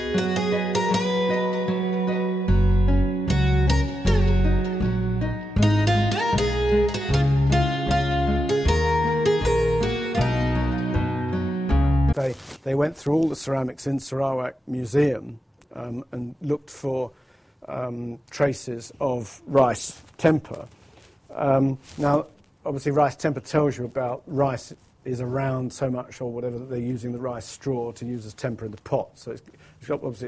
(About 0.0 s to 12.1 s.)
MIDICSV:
0, 0, Header, 1, 4, 480
1, 0, Start_track
1, 0, Key_signature, 6, "major"
1, 0, Tempo, 780234
1, 558, Time_signature, 2, 2, 24, 8
1, 2490, Tempo, 765306
1, 7561, End_track
2, 0, Start_track
2, 0, Title_t, "Twelve-string acoustic guitar"
2, 0, Program_c, 0, 25
2, 0, Note_on_c, 0, 68, 85
2, 104, Note_off_c, 0, 68, 0
2, 111, Note_on_c, 0, 66, 91
2, 219, Note_off_c, 0, 66, 0
2, 222, Note_on_c, 0, 68, 88
2, 433, Note_off_c, 0, 68, 0
2, 461, Note_on_c, 0, 70, 95
2, 572, Note_off_c, 0, 70, 0
2, 578, Note_on_c, 0, 71, 98
2, 1266, Note_off_c, 0, 71, 0
2, 2030, Note_on_c, 0, 66, 88
2, 2245, Note_off_c, 0, 66, 0
2, 2273, Note_on_c, 0, 70, 99
2, 2335, Note_off_c, 0, 70, 0
2, 2505, Note_on_c, 0, 66, 83
2, 3192, Note_off_c, 0, 66, 0
2, 3479, Note_on_c, 0, 63, 98
2, 3610, Note_off_c, 0, 63, 0
2, 3633, Note_on_c, 0, 65, 92
2, 3767, Note_off_c, 0, 65, 0
2, 3786, Note_on_c, 0, 70, 98
2, 3923, Note_off_c, 0, 70, 0
2, 3953, Note_on_c, 0, 68, 98
2, 4243, Note_off_c, 0, 68, 0
2, 4270, Note_on_c, 0, 68, 66
2, 4289, Note_off_c, 0, 68, 0
2, 4305, Note_on_c, 0, 66, 83
2, 4404, Note_off_c, 0, 66, 0
2, 4427, Note_on_c, 0, 65, 92
2, 4466, Note_off_c, 0, 65, 0
2, 4669, Note_on_c, 0, 65, 83
2, 4903, Note_off_c, 0, 65, 0
2, 4911, Note_on_c, 0, 65, 84
2, 5276, Note_off_c, 0, 65, 0
2, 5277, Note_on_c, 0, 68, 73
2, 5390, Note_off_c, 0, 68, 0
2, 5398, Note_on_c, 0, 70, 91
2, 5754, Note_off_c, 0, 70, 0
2, 5756, Note_on_c, 0, 68, 82
2, 5878, Note_off_c, 0, 68, 0
2, 5878, Note_on_c, 0, 70, 88
2, 6108, Note_off_c, 0, 70, 0
2, 6115, Note_on_c, 0, 66, 80
2, 6310, Note_off_c, 0, 66, 0
2, 6315, Note_on_c, 0, 65, 53
2, 6349, Note_off_c, 0, 65, 0
2, 6355, Note_on_c, 0, 63, 75
2, 7039, Note_off_c, 0, 63, 0
2, 7561, End_track
3, 0, Start_track
3, 0, Title_t, "Nylon-string guitar"
3, 0, Program_c, 1, 24
3, 0, Note_on_c, 1, 59, 67
3, 0, Note_on_c, 1, 66, 52
3, 0, Note_on_c, 1, 71, 44
3, 0, Note_on_c, 1, 75, 59
3, 71, Note_off_c, 1, 59, 0
3, 87, Note_on_c, 1, 54, 70
3, 226, Note_off_c, 1, 66, 0
3, 227, Note_off_c, 1, 71, 0
3, 229, Note_off_c, 1, 75, 0
3, 317, Note_on_c, 1, 66, 53
3, 321, Note_on_c, 1, 71, 50
3, 322, Note_on_c, 1, 75, 60
3, 544, Note_off_c, 1, 54, 0
3, 557, Note_on_c, 1, 54, 66
3, 699, Note_off_c, 1, 66, 0
3, 700, Note_off_c, 1, 71, 0
3, 702, Note_off_c, 1, 75, 0
3, 792, Note_on_c, 1, 66, 48
3, 797, Note_on_c, 1, 71, 40
3, 802, Note_on_c, 1, 75, 47
3, 1023, Note_off_c, 1, 54, 0
3, 1033, Note_on_c, 1, 54, 66
3, 1181, Note_off_c, 1, 66, 0
3, 1184, Note_off_c, 1, 71, 0
3, 1185, Note_off_c, 1, 75, 0
3, 1274, Note_on_c, 1, 66, 44
3, 1277, Note_on_c, 1, 71, 40
3, 1281, Note_on_c, 1, 75, 50
3, 1471, Note_off_c, 1, 66, 0
3, 1474, Note_off_c, 1, 71, 0
3, 1475, Note_off_c, 1, 75, 0
3, 1507, Note_off_c, 1, 54, 0
3, 1526, Note_on_c, 1, 54, 64
3, 1772, Note_on_c, 1, 61, 51
3, 2005, Note_off_c, 1, 61, 0
3, 2011, Note_off_c, 1, 54, 0
3, 2018, Note_on_c, 1, 54, 57
3, 2249, Note_off_c, 1, 54, 0
3, 2260, Note_on_c, 1, 61, 52
3, 2488, Note_off_c, 1, 61, 0
3, 2497, Note_on_c, 1, 54, 65
3, 2739, Note_on_c, 1, 63, 51
3, 2968, Note_off_c, 1, 54, 0
3, 2968, Note_off_c, 1, 63, 0
3, 2976, Note_on_c, 1, 54, 60
3, 3205, Note_off_c, 1, 54, 0
3, 3221, Note_on_c, 1, 63, 59
3, 3445, Note_off_c, 1, 63, 0
3, 3452, Note_on_c, 1, 56, 68
3, 3675, Note_off_c, 1, 56, 0
3, 3683, Note_on_c, 1, 56, 54
3, 3910, Note_off_c, 1, 56, 0
3, 3918, Note_on_c, 1, 56, 56
3, 4151, Note_off_c, 1, 56, 0
3, 4163, Note_on_c, 1, 56, 55
3, 4393, Note_off_c, 1, 56, 0
3, 4404, Note_on_c, 1, 49, 67
3, 4653, Note_on_c, 1, 56, 49
3, 4884, Note_off_c, 1, 56, 0
3, 4895, Note_on_c, 1, 61, 51
3, 5128, Note_off_c, 1, 61, 0
3, 5139, Note_on_c, 1, 56, 47
3, 5351, Note_off_c, 1, 49, 0
3, 5371, Note_off_c, 1, 56, 0
3, 5378, Note_on_c, 1, 51, 60
3, 5621, Note_on_c, 1, 58, 49
3, 5847, Note_off_c, 1, 51, 0
3, 5852, Note_off_c, 1, 58, 0
3, 5854, Note_on_c, 1, 51, 56
3, 6089, Note_off_c, 1, 51, 0
3, 6101, Note_on_c, 1, 58, 51
3, 6330, Note_on_c, 1, 47, 65
3, 6334, Note_off_c, 1, 58, 0
3, 6569, Note_on_c, 1, 54, 52
3, 6805, Note_off_c, 1, 47, 0
3, 6806, Note_off_c, 1, 54, 0
3, 6812, Note_on_c, 1, 47, 60
3, 7045, Note_off_c, 1, 47, 0
3, 7055, Note_on_c, 1, 54, 57
3, 7284, Note_on_c, 1, 49, 73
3, 7286, Note_off_c, 1, 54, 0
3, 7531, Note_on_c, 1, 58, 53
3, 7561, Note_off_c, 1, 49, 0
3, 7561, Note_off_c, 1, 58, 0
3, 7561, End_track
4, 0, Start_track
4, 0, Title_t, "Upright bass"
4, 0, Program_c, 2, 32
4, 0, Note_on_c, 2, 35, 104
4, 93, Note_off_c, 2, 35, 0
4, 93, Note_on_c, 2, 42, 92
4, 558, Note_off_c, 2, 42, 0
4, 558, Note_on_c, 2, 35, 104
4, 1037, Note_off_c, 2, 35, 0
4, 1037, Note_on_c, 2, 32, 80
4, 1353, Note_off_c, 2, 32, 0
4, 1526, Note_on_c, 2, 30, 86
4, 1842, Note_off_c, 2, 30, 0
4, 2015, Note_on_c, 2, 37, 88
4, 2326, Note_off_c, 2, 37, 0
4, 2490, Note_on_c, 2, 30, 91
4, 2803, Note_off_c, 2, 30, 0
4, 2964, Note_on_c, 2, 34, 92
4, 3275, Note_off_c, 2, 34, 0
4, 3440, Note_on_c, 2, 32, 103
4, 3750, Note_off_c, 2, 32, 0
4, 3920, Note_on_c, 2, 35, 86
4, 4231, Note_off_c, 2, 35, 0
4, 4396, Note_on_c, 2, 37, 88
4, 4713, Note_off_c, 2, 37, 0
4, 4884, Note_on_c, 2, 37, 80
4, 5202, Note_off_c, 2, 37, 0
4, 5378, Note_on_c, 2, 39, 87
4, 5690, Note_off_c, 2, 39, 0
4, 5854, Note_on_c, 2, 34, 79
4, 6169, Note_off_c, 2, 34, 0
4, 6333, Note_on_c, 2, 35, 95
4, 6647, Note_off_c, 2, 35, 0
4, 6816, Note_on_c, 2, 42, 86
4, 7125, Note_off_c, 2, 42, 0
4, 7292, Note_on_c, 2, 37, 102
4, 7561, Note_off_c, 2, 37, 0
4, 7561, End_track
0, 0, End_of_file